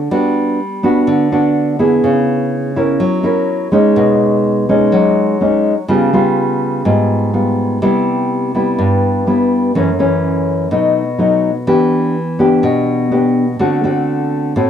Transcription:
nylon-string guitar
0.11 G3 B3 D4 F#4
0.83 B3 D4 F#4
1.07 D3
1.32 B3 D4 F#4
1.79 B3 E4 G#4
2.04 C#3
2.76 C#4 E4 A#4
3.00 F#3
3.23 C#4 E4 A#4
3.72 G#3 C#4 D#4
3.96 B2
4.69 G#3 C#4 D#4
4.92 F#3
5.41 G#3 C#4 D#4
5.88 C#3 G3 B3 F4
6.13 G3 B3 F4
6.85 G#2 G3 B3 F4
7.33 G3 B3 F4
7.82 C3 G3 B3 E4
8.55 G3 B3 E4
8.79 G2
9.27 G3 B3 E4
9.75 F#2 E3 A3 C#4
9.99 E3 A3 C#4
10.71 B2 F#3 A3 D#4
11.18 F#3 A3 D#4
11.67 E3 B3 D4 G4
12.39 B3 D4 G4
12.63 B2
13.11 B3 D4 G4
13.59 D3 A3 C4 F#4
13.84 A3 C4 F#4
14.56 A2 A3 C4 F#4

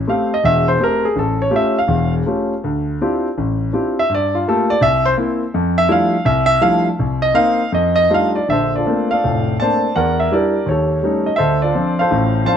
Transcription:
grand piano
0.07 A3 C4 G4 F5
0.34 D#5
0.44 E1 E2 E5
0.68 C5
0.80 A3 C4 G4 A#4
1.05 G#4
1.16 A1 A4
1.42 C#5
1.51 A3 C#4 F4 G4
1.56 E5
1.79 F5
1.87 E1 E2
2.26 A3 C#4 F4 G4
2.64 D2
3.01 C4 D4 E4 F4 G4
3.38 A1
3.73 C4 D4 E4 F4 G4
3.99 E5
4.09 G2
4.14 D5
4.35 F4
4.48 A3 A#3 F4 G4 A4
4.70 D5
4.81 C2 E5
5.05 C5
5.17 A#3 C4 E4
5.54 F2
5.78 E5
5.88 F3 G3 A3 D4 E4 F5
6.25 C2 E5
6.46 E5
6.61 F3 G3 A3 D4 E4 F5
6.99 C2
7.22 D#5
7.34 A#3 C4 D#4 F5
7.72 F2 D#5
7.96 D#5
8.10 G3 A3 D4 D#4 F4
8.14 F5
8.35 D5
8.48 A#1 D3 A4 E5
8.52 C5
8.76 F4 A4 D5
8.86 A3 A#3 C4 D4
9.11 A4 D5 F5
9.24 F1 A2
9.60 A3 A#3 C4 D4 C5 D5 A5
9.96 E2 A#4 D5 F#5
10.20 E5
10.32 G3 D4 E4 G4 A#4 D5
10.66 D#2 C#5
10.70 G4 A4
11.03 G3 A3 C#4 D#4
11.26 D#5
11.36 D2 A4 C5 E5
11.40 D3
11.62 F4 A4 D5
11.75 F3 C4 D4
11.99 A4 C5 F5
12.11 A1 A2
12.45 F3 C4 D4 C5 F5 A5

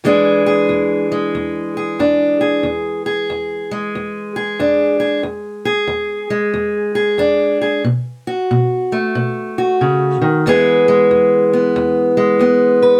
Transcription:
steel-string acoustic guitar
0.04 E2 E3 G#3 D4 G#4
0.46 G#4
0.69 E2
1.12 G#3
1.35 E2
1.77 G#4
1.99 E2 D4
2.41 G#4
2.63 E2
3.06 G#4
3.30 E2
3.71 G#3
3.95 E2
4.36 G#4
4.59 E2 D4
5.00 G#4
5.23 E2
5.65 G#4
5.87 E2
6.30 G#3
6.54 E2
6.95 G#4
7.18 E2 D4
7.61 G#4
7.84 B2
8.27 F#4
8.51 B2
8.92 A3
9.15 B2
9.58 F#4
9.81 C#3
10.21 D#3
10.46 E2 E3 G#3 B3 G#4
10.88 G#3
11.11 E2
11.53 B3
11.76 E2
12.17 G#3
12.39 E2 B3
12.82 B4

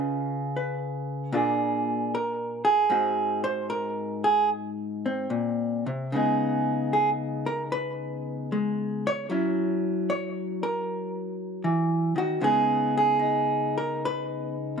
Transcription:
hollow-body jazz guitar
Already playing: C#3 C#4 F4 B4 D#5
0.56 B4
1.32 A#2 A#3 D4 F4 G#4
2.15 A#4
2.65 G#4
2.90 G#2 G#3 C4 F#4
3.44 C5
3.70 A#4
4.24 G#4
5.06 C4
5.30 A#2
5.86 C3
6.12 C#3 G#3 B3 D#4 G#4
6.93 G#4
7.46 A#4
7.72 B4
8.52 G#3
9.07 C#5
9.30 F#3 C#4 E4
10.10 C#5
10.63 A#4
11.64 E3
12.16 D#3 F#4
12.41 C#3 G#3 B3 D#4 G#4
12.97 G#4
13.19 D#4
13.78 A#4
14.05 B4

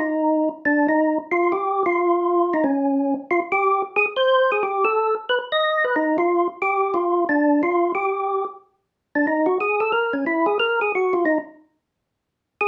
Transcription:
tonewheel organ
0.00 D#4
0.65 D4
0.89 D#4
1.32 F4
1.52 G4
1.86 F4
2.54 D#4
2.64 C#4
3.31 F4
3.52 G4
3.96 G#4
4.16 C5
4.52 G#4
4.63 G4
4.85 A4
5.29 B4
5.52 D#5
5.84 B4
5.96 D#4
6.18 F4
6.62 G4
6.94 F4
7.29 D4
7.63 F4
7.95 G4
9.15 D4
9.27 D#4
9.46 F#4
9.61 G#4
9.80 A4
9.92 A#4
10.13 C#4
10.26 E4
10.46 G#4
10.60 A#4
10.81 G#4
10.95 F#4
11.13 F4
11.25 D#4
12.61 G#4

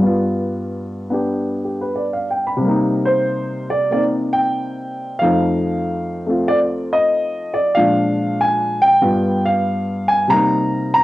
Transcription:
grand piano
Already playing: G2 F5
0.00 G3 B3
0.06 F4
1.10 B3 D4 G4
1.64 G4
1.81 B4
1.96 D5
2.13 F5
2.31 G5
2.47 B5
2.57 C3
2.61 G3 A#3
2.68 D#4
3.05 C5
3.70 D5
3.91 A#3 C4 D#4 D5
4.33 G5
5.19 F2 F3 A3 D#4 F5
6.26 A3 C4 F4
6.48 D5
6.93 D#5
7.54 D5
7.75 A#2 F3 G#3 D4 F5
8.41 G#5
8.82 G5
9.02 G2 G3 B3 F4
9.46 F5
10.08 G#5
10.28 C3 G3 A#3 A#5
10.32 D#4
10.94 A#5

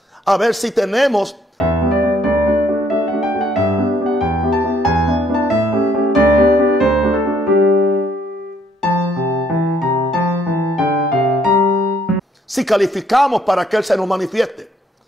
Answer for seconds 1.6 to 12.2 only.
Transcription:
grand piano
1.60 E2 E5
1.81 G3 B3 G4
1.91 D5
2.03 G3 B3 G4
2.24 D2 D5
2.46 A3 D4 F#4
2.68 A3 D4 F#4
2.90 A3 D4 F#4 E5
3.08 F#5
3.12 A3 D4 F#4
3.23 G5
3.34 A3 D4 F#4
3.41 F#5
3.56 G2 E5
3.78 B3 D4 G4
4.00 B3 D4 G4
4.06 F#5
4.21 E2 G5
4.43 B3 E4 G4
4.52 A5
4.64 B3 E4 G4
4.85 E2 G#5
5.07 B3 D4 E4
5.29 B3 D4 E4
5.34 A5
5.50 A2 E5
5.72 A3 C#4 G4
5.94 A3 C#4 G4
6.15 D2 D5
6.37 B3 D4 G4
6.59 B3 D4 G4
6.80 D2 C5
7.03 A3 D4 F#4
7.14 A4
7.25 A3 D4 F#4
7.47 G3 D4 G4
8.83 F3 A5
9.16 C3
9.50 E3
9.82 C3 A#5
10.13 F3 A5
10.46 E3
10.78 D3 G5
11.12 C3 F5
11.44 G3 A#5
12.09 F#3

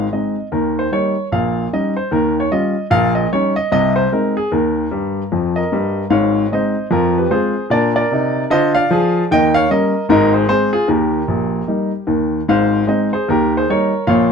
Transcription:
grand piano
0.13 G#3 C4 D#4 D#5
0.52 D#2 D#3 A#4
0.79 C5
0.92 G3 A#3 D#4 C#5
1.32 A#1 A#2 F5
1.73 G3 C#4 D#4 D#5
1.96 C5
2.11 D#2 D#3 A#4
2.40 C#5
2.52 G3 C#4 F4 D#5
2.90 A#1 A#2 F5
3.15 D#5
3.32 G3 C#4 D#4 C#5
3.56 D#5
3.72 C2 C3 D#5
3.96 C5
4.12 G#3 C4 D#4 A#4
4.37 G#4
4.52 D#2 D#3 A#4
4.91 G2 G3
5.32 F2 F3
5.56 A#4 D#5
5.72 G2 G3
6.10 G#1 G#2 C#5 F5
6.52 G#3 C4 D#4 C5 D#5
6.90 F2 F3 F4 A#4
7.18 G4 B4
7.30 G#3 C4 F4 G#4 C5
7.70 A#2 D4 A#4 D5
7.96 A#4 D5
8.11 C3 D#4
8.50 D3 F4 C5 D#5
8.75 D5 F5
8.91 F3 G#4
9.31 D#2 D#3 D#5 G5
9.54 C#5 F5
9.70 G3 A#3 C#4 A#4 D#5
10.09 G#1 G#2 D#4 A#4
10.34 G#4 C5
10.48 G#3 C4 G#4 C5
10.73 F4 G#4
10.88 D#2 D#3 G4 A#4
11.28 A#1 A#2
11.68 G3 A#3 D#4
12.07 D#2 D#3
12.48 G#1 G#2 C5 F5
12.87 G#3 C4 D#4 C5 D#5
13.13 G#4 C5
13.28 D#2 D#3 G4 A#4
13.57 G#4 C5
13.69 G3 A#3 D#4 A#4 C#5
14.07 A#1 A#2 C#5 F5

